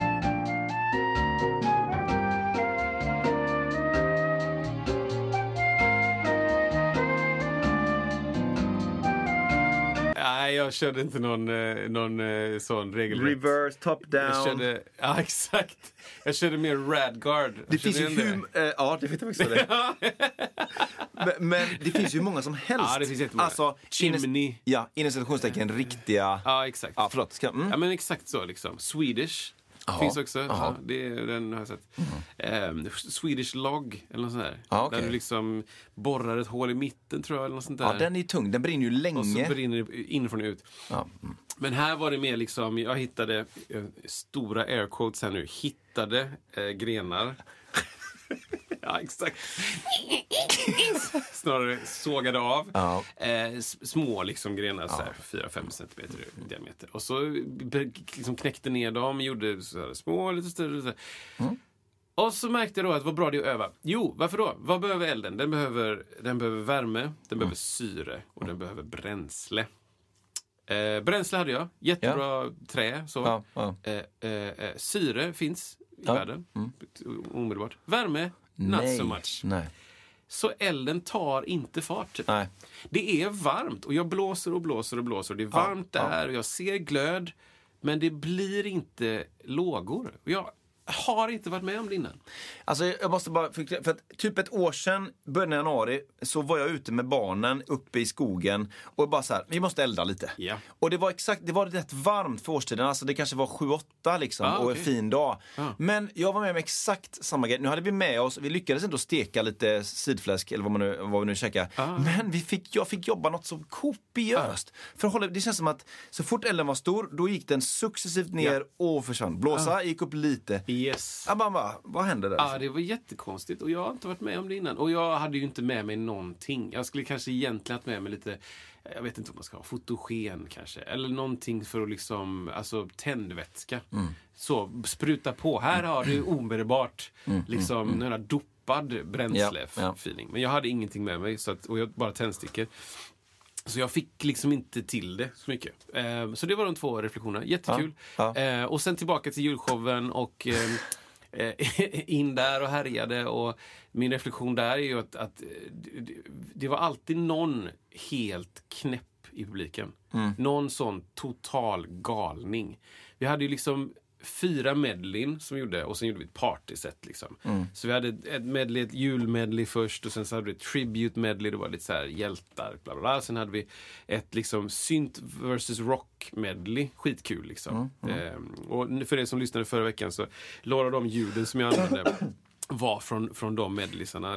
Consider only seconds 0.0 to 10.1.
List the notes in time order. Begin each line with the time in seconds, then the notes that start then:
Already playing: F2
0.00 A#1 F3 A3 D4 A5
0.22 A#1 A#2 F3 A3 D4 G5, kick, cross-stick, closed hi-hat
0.45 F5, closed hi-hat
0.69 A5, closed hi-hat
0.92 C4 F#4 A#4 A#5, kick, closed hi-hat
1.15 D2 D3, kick, cross-stick, closed hi-hat
1.38 A#1 C4 F#4 A#4, closed hi-hat
1.61 G#4 G#5, snare
1.77 mid tom
1.84 D2 G4 G5
1.92 floor tom
2.07 G1 G3 A#3 C4 F4 A#4 C5, kick, cross-stick, closed hi-hat
2.31 closed hi-hat
2.54 C4 F4 A#4, cross-stick, closed hi-hat
2.58 F5
2.78 D2, kick, closed hi-hat
3.00 D2 D3 F4, kick, closed hi-hat
3.05 F5
3.23 D2 C4 D4 F4 A#4, cross-stick, closed hi-hat
3.28 D5
3.47 closed hi-hat
3.70 D#4, kick, closed hi-hat
3.74 D#5
3.93 D#2 D#3 C#4 G4 C5, kick, cross-stick, closed hi-hat
4.17 closed hi-hat
4.40 closed hi-hat
4.62 A#1, kick, closed hi-hat
4.85 A#1 A#2 C#4 G4 C5, kick, cross-stick, closed hi-hat
5.07 A#1, closed hi-hat
5.32 G4 G5, closed hi-hat
5.54 F4 F5, kick, closed hi-hat
5.76 G#1 G#3 A#3 C4 F4 G#4 A#4 C5, kick, cross-stick, closed hi-hat
6.02 closed hi-hat
6.23 C4 D#4 F4 A#4 D#5, cross-stick, closed hi-hat
6.48 D#2, kick, closed hi-hat
6.70 D#2 D#3 D#4 D#5, kick, closed hi-hat
6.91 D#2 C4 F4, cross-stick, closed hi-hat
6.95 A#4 C5
7.17 closed hi-hat
7.38 D4 D5, kick, closed hi-hat
7.62 D2 D3 G#3 C4 F4 D5, kick, cross-stick, closed hi-hat
7.86 closed hi-hat
8.11 closed hi-hat
8.33 A1 F3 B3 D#4, kick, closed hi-hat
8.54 G1 G2 B3 G4 D#5, kick, cross-stick, closed hi-hat
8.78 D#2, closed hi-hat
9.02 F3 B3 D#4 G4 G5, closed hi-hat
9.25 F4 F5, kick, closed hi-hat
9.47 C2 C3 D#3 A#3 C4 D4 A#4 D6, kick, cross-stick, closed hi-hat
9.72 closed hi-hat
9.94 D#3 A#3 D#4 D#5, cross-stick, closed hi-hat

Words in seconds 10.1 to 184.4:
Nej, jag körde inte någon, eh, någon eh, sån regelrätt. Reverse, top down. Jag körde, ja exakt. Jag körde mer radguard. det finns ju hur, eh, ja det vet jag också det. men, men det finns ju många som helst. Ja, det finns jättemånga. Alltså, Chimney. Ines, ja, inom citationstecken riktiga. Ja, exakt. Ja, förlåt. Ska, mm. Ja, men exakt så liksom. Swedish. Jaha. Finns också. Ja, det, den har jag sett. Ehm, Swedish log, eller något sånt där. Ja, okej. Där du liksom borrar ett hål i mitten tror jag, eller något sånt där. ja, den är tung. Den brinner ju länge. och så brinner det inifrån och ut. ja. mm. Men här var det mer liksom, jag hittade, eh, stora air quotes här nu, hittade eh, grenar. ja, exakt. Snarare sågade av. Ja. Eh, små liksom grenar, här, 4-5 centimeter i diameter. Och så liksom knäckte ner dem, gjorde så här, små, lite större. Så. Mm. Och så märkte jag då att vad bra det är att öva. Jo, varför då? Vad behöver elden? Den behöver, den behöver värme, den Mm. behöver syre och den behöver bränsle. Eh, bränsle hade jag. Jättebra trä. Så. Ja, ja. Eh, eh, eh, syre finns i Ja. världen. Omedelbart. Värme, not Nej. so much. Nej. Så elden tar inte fart. Nej. Det är varmt och jag blåser och blåser och blåser. Och det är varmt ja. där och jag ser glöd. Men det blir inte lågor. Jag har inte varit med om det innan. Alltså jag måste bara, för, för att typ ett år sedan, början av januari, så var jag ute med barnen uppe i skogen och bara så här, vi måste elda lite. Ja. Och det var exakt, det var rätt varmt för årstiden, alltså det kanske var 7-8 liksom Ah, och en okej. fin dag. Ah. Men jag var med om exakt samma grej. Nu hade vi med oss, vi lyckades ändå steka lite sidfläsk eller vad, man nu, vad vi nu käkade. Ah. Men vi fick, jag fick jobba något så kopiöst. För hålla, det känns som att så fort elden var stor, då gick den successivt ner och försvann. Blåsa gick upp lite. Yes. Jag bara, bara, vad hände där? Ja, det var jättekonstigt och jag har inte varit med om det innan. Och jag hade ju inte med mig någonting. Jag skulle kanske egentligen haft med mig lite, jag vet inte om man ska ha, fotogen kanske. Eller någonting för att liksom, alltså tändvätska. Mm. Så, spruta på. Här har du omedelbart liksom mm, här dopad Ja, ja. bränsle-feeling. Men jag hade ingenting med mig så att, och jag bara tändstickor. Så jag fick liksom inte till det så mycket. Eh, så det var de två reflektionerna. Jättekul. Ja, ja. Eh, och sen tillbaka till julshowen och ehm, eh, in där och härjade. Och min reflektion där är ju att, att eh, det, var alltid någon helt knäpp i publiken. Någon sån total galning. Vi hade ju liksom fyra medlin som vi gjorde och sen gjorde vi ett partyset. Liksom. Så vi hade ett- medley, ett julmedley först och sen så hade vi ett tribute medley. Det var lite så här hjältar. Bla bla bla. Sen hade vi ett liksom synt versus rock medley. Skitkul liksom. Ehm, och nu för er som lyssnade förra veckan så några av de ljuden som jag använde var från, från de medleysarna.